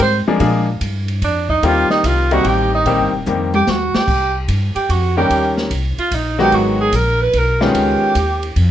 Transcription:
0.00 G#2 C5, kick, ride
0.27 F3 G#3 A#3 D4 G#4, muted upright bass stroke
0.40 A#2 F3 G#3 A#3 D4 G#4, kick, ride
0.81 G2, kick, hi-hat pedal, ride
1.08 ride
1.22 F2 D4, kick, ride
1.49 D#4, kick
1.63 D#2 D#3 G3 A#3 C4 F4 G4, kick, ride
1.90 D#4, muted upright bass stroke, snare
2.04 C2 F4, kick, hi-hat pedal, ride
2.31 D#3 G3 A#3 C4 D#4 F#4, ride
2.44 A1 G4, kick, ride
2.75 D#4
2.85 A#1 D#3 G3 A#3 C4 G4, kick, ride
2.99 G1
3.13 D#1
3.26 F2 D#3 G3 A#3 C4 G4, hi-hat pedal, high tom
3.54 G4, high tom
3.67 D#2 F#4, snare, hi-hat pedal
3.95 G4, muted upright bass stroke, snare
4.08 C2, kick, crash
4.48 G2, kick, hi-hat pedal, ride
4.76 G4, muted upright bass stroke, ride
4.89 F2 F#4, kick, ride
5.17 D#3 G3 A#3 C#4 G4
5.30 D#2, kick, ride
5.58 snare
5.71 C2, kick, ride
5.98 F4, muted upright bass stroke, ride
6.11 A#1 D#4, kick, hi-hat pedal, ride
6.39 D#3 F#3 G#3 B3 F#4 G4, snare
6.52 G#1 F#4, kick, ride
6.81 G#4
6.92 A#1 A#4, kick, hi-hat pedal, ride
7.21 B4
7.33 B1, kick, ride
7.38 A#4
7.61 D#3 G#3 B3 C#4 F4 G4, snare
7.75 C#2, kick, ride
8.02 muted upright bass stroke
8.15 D#2, kick, hi-hat pedal, ride
8.43 ride
8.56 F2, kick, ride

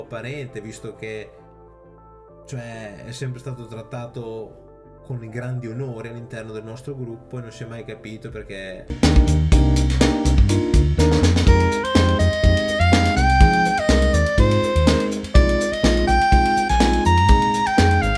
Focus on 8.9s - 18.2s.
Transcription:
9.03 D#2 A#3 D4 D#4 G4, snare, hi-hat pedal, ride
9.16 kick
9.27 D#2, hi-hat pedal, ride
9.52 C2 A#3 D4 D#4 G4, kick, hi-hat pedal, ride
9.76 hi-hat pedal, ride
9.90 snare, ride
10.00 A#3 D4 D#4 G4, snare, hi-hat pedal, ride
10.25 C2, hi-hat pedal, ride
10.38 G2, kick
10.49 A#3 D4 D#4 F4, hi-hat pedal, ride
10.74 D2, kick, hi-hat pedal, ride
10.97 D#2 A#3 D4 D#4 A#4, snare, hi-hat pedal
11.12 snare
11.21 F2, snare, hi-hat pedal
11.36 snare
11.46 F2 G#3 C4 D#4 G4 A#4, kick, ride
11.60 ride
11.71 hi-hat pedal
11.83 C5, muted fretless electric bass stroke, ride
11.95 F2 G#3 C4 D#4 G4, snare, ride
12.08 ride
12.19 F2 D#5, hi-hat pedal
12.33 muted fretless electric bass stroke, ride
12.43 F2 G#3 C4 D#4 G4, kick, ride
12.57 ride
12.68 muted fretless electric bass stroke, hi-hat pedal
12.80 F2 F5, ride
12.92 G#3 C4 D#4 G4, snare, ride
13.05 snare, ride
13.16 C2 G5, hi-hat pedal
13.29 ride
13.40 F3 G#3 C4 D#4 G#4, kick, ride
13.53 ride
13.65 hi-hat pedal
13.77 D#5, muted fretless electric bass stroke, ride
13.88 C2 G#3 C4 D#4 A#4, snare, ride
14.02 ride
14.13 D#2 D5, hi-hat pedal
14.26 ride
14.37 G#2 G#3 C4 D#4 F4 C5, kick, ride
14.51 ride
14.62 muted fretless electric bass stroke, hi-hat pedal
14.75 D#2, ride
14.86 G#3 C4 D#4 A#4, snare, ride
15.00 ride
15.11 hi-hat pedal
15.23 muted fretless electric bass stroke, ride
15.34 A#1 G#3 C4 D#4 F4 D5, kick, ride
15.49 ride
15.60 hi-hat pedal
15.72 D#5, muted fretless electric bass stroke, ride
15.83 A#1 G#3 C4 D#4 F4, snare, ride
15.97 ride
16.07 A#1 G5, hi-hat pedal
16.21 ride
16.32 A#1 G#3 C4 D#4 F4, kick, ride
16.45 ride
16.57 muted fretless electric bass stroke, hi-hat pedal
16.69 A#1 G#5, snare, ride
16.80 G#3 C4 D#4 F4, snare, ride
16.93 ride
17.05 F2 A#5, hi-hat pedal
17.17 ride
17.28 A#2 G#3 C4 D#4 G#4, kick, ride
17.42 ride
17.53 hi-hat pedal
17.66 G5, muted fretless electric bass stroke, ride
17.77 F2 G#3 C4 D#4 G#4, snare, ride
17.91 ride
18.02 G#1 F5, hi-hat pedal

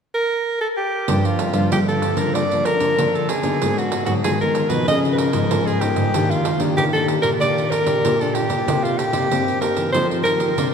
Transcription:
0.14 A#4
0.61 A4
0.77 G4
1.08 G2 F3 A#3 D4, pandeiro
1.25 F4, pandeiro
1.39 pandeiro
1.53 G2 F3 A#3 D4 F4, pandeiro
1.71 D3 G3 G4, pandeiro
1.88 A4, pandeiro
2.02 F3 A#3 D4, pandeiro
2.17 D3 A#4, pandeiro
2.34 G2 D5, pandeiro
2.51 F3 A#3 D4, pandeiro
2.65 A#4, pandeiro
2.80 D3, pandeiro
2.98 D3 F3 A#3 D4, pandeiro
3.15 A4, pandeiro
3.29 G#4, pandeiro
3.43 D3 F#3 B3 D#4, pandeiro
3.62 G#2, pandeiro
3.78 F#4, pandeiro
3.92 pandeiro
4.06 G#2 F#3 B3 D#4 F#4, pandeiro
4.24 D#3 G#3 G#4, pandeiro
4.41 F#3 B3 D#4 A#4, pandeiro
4.55 pandeiro
4.69 B2 F3 B3 D#4 B4, pandeiro
4.88 C#3 D#5, pandeiro
5.05 pandeiro
5.13 B4
5.18 A#4, pandeiro
5.33 G#2 F3 B3 D#4, pandeiro
5.51 G#2, pandeiro
5.66 G#4, pandeiro
5.80 F3 B3 D#4 G4, pandeiro
5.96 G#2, pandeiro
6.14 D#3 A#3 D4 G4, pandeiro
6.31 F4, pandeiro
6.45 pandeiro
6.60 D#3 A#3 D4 G4, pandeiro
6.77 A#2 D#3 G4, pandeiro
6.93 A#3 D4 G4 A4, pandeiro
7.08 pandeiro
7.22 A#2 A#4, pandeiro
7.40 D#3 A#3 D4 G4 D5, pandeiro
7.58 pandeiro
7.71 A#4, pandeiro
7.86 A#2 A#3 D4 G4, pandeiro
8.05 A#2, pandeiro
8.21 A#3 D4 G4 A4, pandeiro
8.34 G4, pandeiro
8.49 A#2, pandeiro
8.68 C3 A#3 D#4 G4, pandeiro
8.84 F4, pandeiro
8.98 G4, pandeiro
9.13 C3 A#3 D#4 G4, pandeiro
9.30 G2 C4, pandeiro
9.48 pandeiro
9.61 A#3 D#4 G4 A#4, pandeiro
9.77 E3, pandeiro
9.92 F3 C4 D#4 A4 C5, pandeiro
10.11 C4 D#4 A4, pandeiro
10.23 D#3 A#4, pandeiro
10.40 pandeiro
10.57 C3 D3 C4 A4, pandeiro

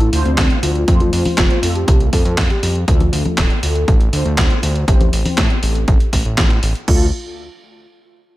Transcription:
0.00 E4, closed hi-hat
0.13 D2 A3 D4 F4 C5, open hi-hat
0.25 D2 C4, closed hi-hat
0.38 D2, kick, snare, clap, closed hi-hat
0.50 closed hi-hat
0.63 D2 F4, open hi-hat
0.75 closed hi-hat
0.88 F2 A3 C4 F4 C5, kick, closed hi-hat
1.00 F4, closed hi-hat, high conga
1.13 F2, open hi-hat
1.25 open hi-hat, high conga
1.38 F1 F4, kick, snare, clap, closed hi-hat
1.50 closed hi-hat
1.63 F2 A3 C4 F4 A4, open hi-hat
1.75 G4, closed hi-hat
1.88 C2, kick, closed hi-hat
2.00 closed hi-hat
2.13 F2 A4, kick, open hi-hat
2.25 F2, closed hi-hat
2.38 F2, kick, snare, clap, closed hi-hat
2.50 G4, snare, closed hi-hat
2.63 F2, open hi-hat
2.75 closed hi-hat
2.88 D2 A3 D4 F4 A4, kick, closed hi-hat
3.00 closed hi-hat, high conga
3.13 D2, open hi-hat
3.25 closed hi-hat, high conga
3.38 D1, kick, snare, clap, closed hi-hat
3.50 closed hi-hat
3.63 D2 A3 D4 F4 A4, open hi-hat
3.75 closed hi-hat
3.88 A1, kick, closed hi-hat
4.01 closed hi-hat
4.13 D2 A3 D4 F4 C5, open hi-hat
4.25 D2, closed hi-hat
4.38 D2, kick, snare, clap, closed hi-hat
4.50 closed hi-hat
4.63 D2, open hi-hat
4.76 closed hi-hat
4.88 A1 C4 E4 G4 C5, kick, closed hi-hat
5.01 closed hi-hat, high conga
5.13 A1, open hi-hat
5.25 open hi-hat, high conga
5.38 A2, kick, snare, clap, closed hi-hat
5.50 closed hi-hat
5.63 A1 C4 E4 G4 A4, open hi-hat
5.75 closed hi-hat
5.88 A1, kick, closed hi-hat
6.00 closed hi-hat
6.13 A1, kick, open hi-hat
6.25 A1, closed hi-hat
6.38 A1, kick, snare, clap, closed hi-hat
6.50 snare, closed hi-hat
6.63 A1, open hi-hat
6.75 closed hi-hat
6.88 D2 A3 D4 F4 A4, kick, crash

